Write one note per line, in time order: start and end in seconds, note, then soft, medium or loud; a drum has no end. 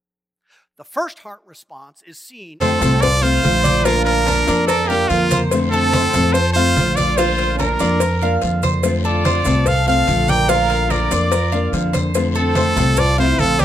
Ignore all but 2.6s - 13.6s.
2.60 2.75 F2 medium
2.60 2.80 D3 soft
2.60 2.81 A3 soft
2.60 2.98 C4 loud
2.60 2.81 C4 medium
2.60 2.80 F4 medium
2.60 3.03 A4 loud
2.60 2.81 C5 medium
2.60 cowbell medium
2.60 high conga medium
2.60 short guiro medium
2.60 maracas soft
2.81 3.40 C2 medium
2.81 3.01 A3 medium
2.81 3.01 C4 medium
2.81 3.01 F4 medium
2.81 3.22 A4 medium
2.81 cowbell medium
2.81 high conga soft
2.81 low conga medium
2.81 short guiro medium
2.81 maracas medium
3.01 3.21 F4 medium
3.01 3.24 D5 loud
3.01 muted nylon-string guitar stroke medium
3.01 cowbell loud
3.01 high conga soft
3.01 low conga medium
3.01 long guiro medium
3.01 maracas medium
3.22 3.42 A3 medium
3.22 3.43 C4 medium
3.22 3.42 F4 medium
3.22 3.85 F4 medium
3.22 3.87 C5 loud
3.22 3.63 F5 medium
3.22 high conga soft
3.22 maracas soft
3.42 4.42 A#1 medium
3.42 3.83 D3 medium
3.42 3.84 A3 medium
3.42 3.85 C4 medium
3.42 3.85 F4 medium
3.42 cowbell medium
3.42 high conga medium
3.42 short guiro medium
3.42 maracas soft
3.64 3.84 D5 medium
3.64 cowbell medium
3.64 high conga medium
3.64 short guiro medium
3.64 maracas medium
3.84 4.25 D3 medium
3.84 4.26 A#3 medium
3.84 4.03 D4 medium
3.84 4.26 D4 medium
3.84 4.26 F4 medium
3.84 4.27 F4 medium
3.84 4.05 A#4 loud
3.84 cowbell loud
3.84 high conga soft
3.84 long guiro medium
3.84 maracas medium
4.05 4.64 D4 loud
4.05 4.64 A#4 loud
4.05 cowbell medium
4.05 high conga soft
4.05 maracas soft
4.26 4.46 D3 soft
4.26 4.47 A#3 medium
4.26 4.47 D4 medium
4.26 4.46 F4 medium
4.26 4.48 A#4 medium
4.26 cowbell medium
4.26 high conga medium
4.26 short guiro medium
4.26 maracas soft
4.47 5.06 F2 medium
4.47 4.67 A#3 medium
4.47 4.68 D4 medium
4.47 4.67 F4 medium
4.47 4.68 D5 medium
4.47 cowbell medium
4.47 high conga soft
4.47 short guiro medium
4.47 maracas medium
4.65 4.86 D4 medium
4.65 4.90 A4 loud
4.65 4.89 A#4 medium
4.65 muted nylon-string guitar stroke medium
4.65 cowbell loud
4.65 long guiro medium
4.65 maracas medium
4.70 high conga soft
4.87 5.08 A#3 medium
4.87 5.09 A#3 medium
4.87 5.10 D4 medium
4.87 5.09 F4 medium
4.87 5.10 G4 loud
4.87 5.30 F5 medium
4.87 high conga soft
4.87 maracas soft
5.09 6.08 F2 medium
5.09 5.50 D3 medium
5.09 5.41 A#3 medium
5.09 5.51 A#3 medium
5.09 5.51 D4 medium
5.09 5.41 F4 loud
5.09 5.52 F4 medium
5.09 cowbell medium
5.09 high conga soft
5.09 short guiro medium
5.09 maracas soft
5.30 5.71 C5 medium
5.30 cowbell medium
5.30 high conga medium
5.30 short guiro medium
5.30 maracas medium
5.51 5.92 D3 medium
5.51 5.93 A3 medium
5.51 5.93 C4 medium
5.51 5.93 F4 medium
5.51 cowbell loud
5.51 long guiro medium
5.51 maracas loud
5.70 6.30 C4 loud
5.70 6.35 A4 loud
5.70 5.93 A4 medium
5.70 high conga soft
5.70 maracas soft
5.93 6.13 D3 soft
5.93 6.13 A3 medium
5.93 6.14 C4 soft
5.93 6.13 F4 medium
5.93 6.14 C5 medium
5.93 cowbell medium
5.93 high conga loud
5.93 short guiro medium
5.93 maracas soft
6.13 6.72 F2 medium
6.13 6.34 A3 medium
6.13 6.34 C4 medium
6.13 6.34 F4 medium
6.13 6.54 A4 medium
6.13 cowbell medium
6.13 high conga soft
6.13 low conga medium
6.13 short guiro medium
6.13 maracas medium
6.32 6.52 F4 medium
6.32 6.53 C5 loud
6.32 muted nylon-string guitar stroke medium
6.32 cowbell loud
6.32 high conga soft
6.32 long guiro medium
6.32 maracas medium
6.53 6.76 C4 medium
6.53 6.93 F4 medium
6.53 6.75 F4 medium
6.53 6.98 C5 loud
6.53 6.96 F5 medium
6.53 high conga soft
6.53 maracas soft
6.58 6.77 A3 medium
6.76 7.73 A#1 medium
6.76 7.17 D3 medium
6.76 7.17 A3 medium
6.76 7.18 C4 medium
6.76 7.18 F4 medium
6.76 cowbell medium
6.76 high conga medium
6.76 short guiro medium
6.76 maracas soft
6.95 7.15 F4 medium
6.95 7.19 D5 medium
6.95 7.17 D5 medium
6.95 cowbell medium
6.95 high conga medium
6.95 short guiro medium
6.95 maracas medium
7.16 7.58 D3 medium
7.16 7.59 A#3 medium
7.16 7.59 D4 medium
7.16 7.58 F4 medium
7.16 7.59 C5 loud
7.16 cowbell loud
7.16 high conga soft
7.16 long guiro medium
7.16 maracas medium
7.21 7.60 F4 medium
7.38 cowbell medium
7.38 high conga soft
7.38 maracas soft
7.58 7.79 D3 medium
7.58 7.79 A#3 medium
7.58 8.37 D4 medium
7.58 7.80 D4 medium
7.58 7.79 F4 medium
7.58 8.38 A#4 medium
7.58 7.79 A#4 medium
7.58 cowbell medium
7.58 high conga medium
7.58 short guiro medium
7.58 maracas soft
7.79 8.38 F2 medium
7.79 8.01 A#3 medium
7.79 8.01 D4 medium
7.79 8.00 F4 medium
7.79 8.00 D5 medium
7.79 cowbell medium
7.79 high conga soft
7.79 short guiro medium
7.79 maracas medium
8.00 8.21 A#4 medium
8.00 muted nylon-string guitar stroke medium
8.00 cowbell loud
8.00 high conga soft
8.00 long guiro medium
8.00 maracas medium
8.21 8.42 A#3 medium
8.21 8.42 D4 medium
8.21 8.41 F4 medium
8.21 8.62 F5 medium
8.21 high conga soft
8.21 maracas soft
8.42 9.40 F2 medium
8.42 8.82 D3 soft
8.42 8.83 A#3 medium
8.42 8.84 D4 medium
8.42 8.84 F4 medium
8.42 cowbell medium
8.42 high conga soft
8.42 short guiro medium
8.42 maracas soft
8.62 9.03 C5 medium
8.62 cowbell medium
8.62 high conga medium
8.62 short guiro medium
8.62 maracas medium
8.83 9.24 D3 medium
8.83 9.24 A3 medium
8.83 9.25 C4 medium
8.83 9.25 F4 medium
8.83 cowbell loud
8.83 high conga soft
8.83 long guiro medium
8.83 maracas loud
9.04 9.64 F4 medium
9.04 9.25 A4 medium
9.04 9.69 D5 medium
9.04 high conga soft
9.04 maracas soft
9.25 9.45 D3 soft
9.25 9.45 A3 medium
9.25 9.45 C4 medium
9.25 9.44 F4 medium
9.25 9.45 C5 medium
9.25 cowbell medium
9.25 high conga medium
9.25 short guiro medium
9.25 maracas soft
9.45 10.04 C2 medium
9.45 9.66 A3 medium
9.45 9.66 C4 medium
9.45 9.65 F4 medium
9.45 9.86 A4 medium
9.45 cowbell medium
9.45 high conga soft
9.45 low conga medium
9.45 short guiro medium
9.45 maracas medium
9.66 9.87 A4 medium
9.66 9.88 F5 loud
9.66 muted nylon-string guitar stroke medium
9.66 cowbell loud
9.66 high conga soft
9.66 low conga medium
9.66 long guiro medium
9.66 maracas medium
9.86 10.07 A3 medium
9.86 10.07 C4 medium
9.86 10.07 F4 medium
9.86 10.26 A4 medium
9.86 10.28 F5 medium
9.86 10.31 F5 loud
9.86 high conga soft
9.86 maracas soft
10.07 11.05 A#1 medium
10.07 10.47 D3 medium
10.07 10.49 A3 medium
10.07 10.49 C4 medium
10.07 10.49 F4 medium
10.07 cowbell medium
10.07 high conga medium
10.07 short guiro medium
10.07 maracas soft
10.28 10.48 A#4 medium
10.28 10.49 D5 medium
10.28 10.51 G5 loud
10.28 cowbell medium
10.28 high conga medium
10.28 short guiro medium
10.28 maracas medium
10.49 10.88 D3 medium
10.49 10.89 A#3 medium
10.49 10.90 D4 medium
10.49 10.89 F4 medium
10.49 10.91 F4 medium
10.49 10.90 A#4 medium
10.49 10.93 F5 loud
10.49 cowbell loud
10.49 long guiro medium
10.49 maracas medium
10.70 cowbell medium
10.70 high conga soft
10.70 maracas soft
10.90 11.10 D3 soft
10.90 11.10 A#3 soft
10.90 11.10 D4 medium
10.90 11.74 F4 medium
10.90 11.09 F4 medium
10.90 11.11 A#4 medium
10.90 11.74 D5 medium
10.90 cowbell medium
10.90 high conga medium
10.90 short guiro medium
10.90 maracas soft
11.11 11.69 F2 medium
11.11 11.31 A#3 medium
11.11 11.31 D4 medium
11.11 11.31 F4 medium
11.11 11.32 D5 medium
11.11 cowbell medium
11.11 high conga soft
11.11 short guiro medium
11.11 maracas medium
11.31 11.52 A#4 medium
11.31 muted nylon-string guitar stroke medium
11.31 cowbell loud
11.31 high conga soft
11.31 long guiro medium
11.31 maracas medium
11.52 11.73 A#3 medium
11.52 11.73 D4 medium
11.52 11.72 F4 medium
11.52 11.93 F5 medium
11.52 high conga soft
11.52 maracas soft
11.72 12.71 F2 medium
11.72 12.13 D3 medium
11.72 12.14 A#3 medium
11.72 12.15 D4 medium
11.72 12.15 F4 medium
11.72 cowbell medium
11.72 high conga soft
11.72 short guiro medium
11.72 maracas soft
11.93 12.34 C5 medium
11.93 cowbell medium
11.93 high conga medium
11.93 short guiro medium
11.93 maracas medium
12.14 12.55 D3 medium
12.14 12.56 A3 medium
12.14 12.56 C4 medium
12.14 12.56 F4 medium
12.14 cowbell loud
12.14 high conga soft
12.14 long guiro medium
12.14 maracas medium
12.35 12.95 C4 medium
12.35 12.56 A4 medium
12.35 13.01 A4 loud
12.35 high conga soft
12.35 maracas soft
12.55 12.76 D3 soft
12.55 12.77 A3 medium
12.55 12.77 C4 medium
12.55 12.76 F4 medium
12.55 12.76 C5 medium
12.55 cowbell medium
12.55 high conga loud
12.55 short guiro medium
12.55 maracas soft
12.76 13.35 C2 loud
12.76 12.97 A3 medium
12.76 12.97 C4 medium
12.76 12.97 F4 medium
12.76 13.17 A4 medium
12.76 cowbell medium
12.76 high conga soft
12.76 low conga medium
12.76 short guiro medium
12.76 maracas medium
12.96 13.19 F4 medium
12.96 13.19 D5 loud
12.96 muted nylon-string guitar stroke medium
12.96 cowbell loud
12.96 high conga soft
12.96 low conga medium
12.96 long guiro medium
12.96 maracas medium
13.18 13.38 A3 medium
13.18 13.39 C4 medium
13.18 13.38 E4 medium
13.18 13.38 F4 medium
13.18 13.41 C5 loud
13.18 13.58 F5 medium
13.18 high conga soft
13.18 maracas soft
13.38 13.64 A#1 medium
13.38 13.64 D3 medium
13.38 13.64 A3 soft
13.38 13.60 C4 medium
13.38 13.64 C4 medium
13.38 13.64 F4 medium
13.38 13.62 A4 loud
13.38 cowbell medium
13.38 high conga medium
13.38 short guiro medium
13.38 maracas soft
13.59 13.64 A#3 medium
13.59 13.64 G4 loud
13.59 13.64 D5 medium
13.59 cowbell medium
13.59 high conga medium
13.59 short guiro medium
13.59 maracas medium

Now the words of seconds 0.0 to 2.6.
The first heart response is seen